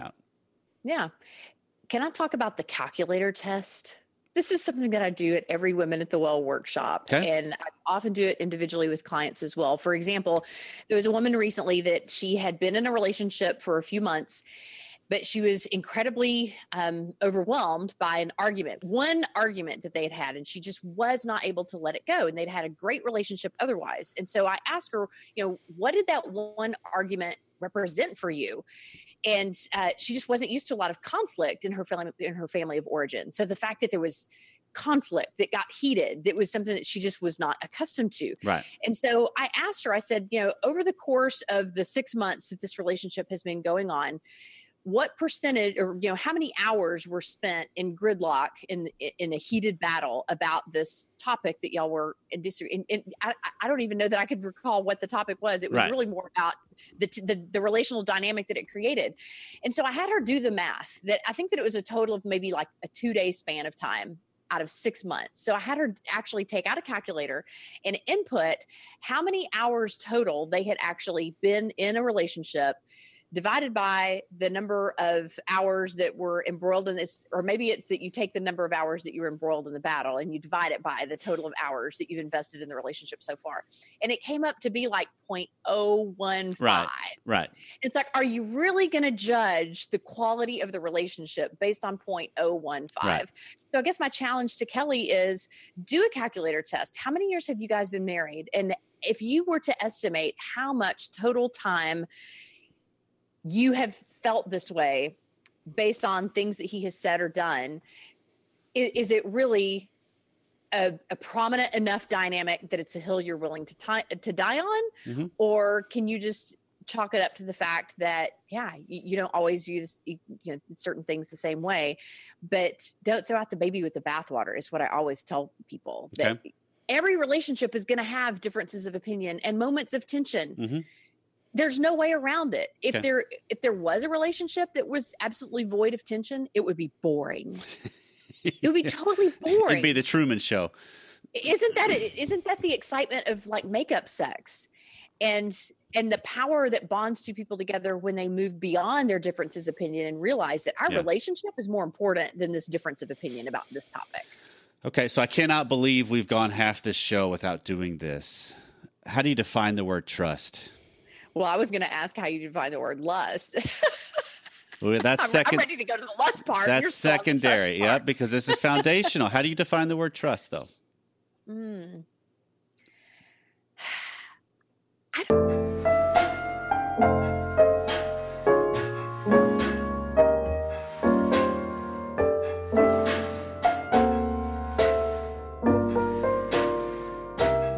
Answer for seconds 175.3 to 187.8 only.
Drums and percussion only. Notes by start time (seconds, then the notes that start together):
176.14 snare, hi-hat pedal
177.01 brush sweep
177.87 snare, hi-hat pedal
178.73 brush sweep, snare
179.59 snare, hi-hat pedal
180.45 brush sweep
181.32 snare, hi-hat pedal
182.19 brush sweep
183.05 snare, hi-hat pedal
183.62 snare
183.92 brush sweep, snare
184.78 snare, hi-hat pedal
185.65 brush sweep
186.51 snare, hi-hat pedal
187.38 brush sweep, snare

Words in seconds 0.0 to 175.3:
out. Yeah. Can I talk about the calculator test? This is something that I do at every Women at the Well workshop. Okay. And I often do it individually with clients as well. For example, there was a woman recently that she had been in a relationship for a few months, but she was incredibly um, overwhelmed by an argument, one argument that they had had, and she just was not able to let it go. And they'd had a great relationship otherwise. And so I asked her, you know, what did that one argument represent for you? and uh, she just wasn't used to a lot of conflict in her family in her family of origin. So the fact that there was conflict that got heated, that was something that she just was not accustomed to. Right. And so I asked her, I said, you know, over the course of the six months that this relationship has been going on, what percentage or you know how many hours were spent in gridlock in in a heated battle about this topic that y'all were in and, and I, I don't even know that i could recall what the topic was it was Right. really more about the, the the relational dynamic that it created and so i had her do the math that i think that it was a total of maybe like a two day span of time out of six months. So I had her actually take out a calculator and input how many hours total they had actually been in a relationship divided by the number of hours that were embroiled in this, or maybe it's that you take the number of hours that you were embroiled in the battle and you divide it by the total of hours that you've invested in the relationship so far. And it came up to be like 0.015. Right. Right. It's like, are you really going to judge the quality of the relationship based on 0.015? Right. So I guess my challenge to Kelly is do a calculator test. How many years have you guys been married? And if you were to estimate how much total time you have felt this way based on things that he has said or done, is, is it really a, a, prominent enough dynamic that it's a hill you're willing to tie, to die on, Mhm. or can you just chalk it up to the fact that yeah, you, you don't always view this, you know, certain things the same way, but don't throw out the baby with the bathwater is what I always tell people. That every relationship is going to have differences of opinion and moments of tension. Mhm. There's no way around it. If Okay. there if there was a relationship that was absolutely void of tension, it would be boring. It would be totally boring. It'd be the Truman Show. isn't that isn't that the excitement of like makeup sex and and the power that bonds two people together when they move beyond their differences of opinion and realize that our Yeah. relationship is more important than this difference of opinion about this topic Okay, so I cannot believe we've gone half this show without doing this. How do you define the word trust? Well i was going to ask how you define the word lust Well, That's I'm, I'm second. ready to go to the lust part That's secondary. part. Yep, because this is foundational. How do you define the word trust, though? Mm. I